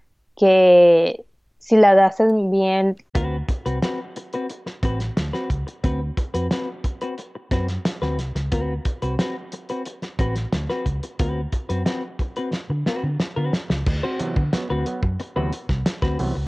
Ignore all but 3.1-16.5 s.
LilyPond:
<<
  \new Staff \with { instrumentName = "Clean electric guitar" } { \time 4/4 \key d \mixolydian \tempo 4 = 90 <c' fis' b'>16 r8 <c' fis' b'>16 <c' fis' b'>16 r8 <c' fis' b'>16 r8 <c' fis' b'>16 r8 <c' fis' b'>16 r8 | <c' fis' b'>16 r8 <c' fis' b'>16 <c' fis' b'>16 r8 <c' fis' b'>16 r8 <c' fis' b'>16 r8 <c' fis' b'>16 r8 | <c' fis' b'>16 r8 <c' fis' b'>16 <c' fis' b'>16 r8 <c' fis' b'>16 r8 <c' fis' b'>16 r8 <c' fis' b'>16 r8 | <c' fis' b'>16 r8 <c' fis' b'>16 <c' fis' b'>16 r8 <c' fis' b'>16 r8 <c' fis' b'>16 r8 <c' fis' b'>16 r8 |
r16 <c' fis' c''>16 r8. <c' fis' b'>16 r8. <c' fis' b'>16 r8. <c' fis' b'>16 r8 | }
  \new Staff \with { instrumentName = "Clav" } { \clef bass \time 4/4 \key d \mixolydian r1 | r1 | r1 | r1 |
r8 <c e fis b>16 <fis b>16 <fis b>16 r16 <fis b>16 r8 <c e fis b>16 r4 <c e fis b>16 r16 | }
  \new Staff \with { instrumentName = "Fingered electric bass" } { \clef bass \time 4/4 \key d \mixolydian d,8 r16 c,16 r4. a,,8 d,16 r16 cis,16 r16 | d,8 r16 f,16 r4. fis,8 r16 d,16 c,16 cis,16 | d,8 r16 c,16 r4. a,,8 d,16 r16 cis,16 r16 | d,8 r16 fis,16 r4 r16 d16 r16 d16 r16 d16 r16 cis,16 |
d,16 r8 d16 r16 d,16 r16 fis,16 r16 d,16 r16 c,16 r16 d,16 c,16 cis,16 | }
  \new DrumStaff \with { instrumentName = "Drums" } \drummode { \time 4/4 <hh bd>8 <hh bd>16 hh16 <hh sn>8 hh16 hh16 hh16 sn16 <hh bd>16 <hh sn>16 <hh sn>16 sn16 <hh bd>16 hh16 | <hh bd>8 <hh bd>16 hh16 <hh sn>8 <hh bd>16 hh16 hh8 <hh bd sn>16 <hh sn>16 <hh sn>16 sn16 <hh sn>16 <hh sn>16 | <hh bd>8 <hh bd>16 hh16 <hh sn>8 hh16 hh16 hh16 <hh sn>16 <hh bd>16 <hh sn>16 <hh sn>16 sn16 <hh bd>16 hh16 | <hh bd>8 <hh bd>16 hh16 <hh sn>8 <hh bd>16 hh16 sn8 sn8 sn8 sn16 sn16 |
<cymc bd>8 hh16 bd16 <hh sn>8 hh16 bd16 hh8 hh16 <bd sn>16 <hh sn>16 <bd sn>16 hho8 | }
>>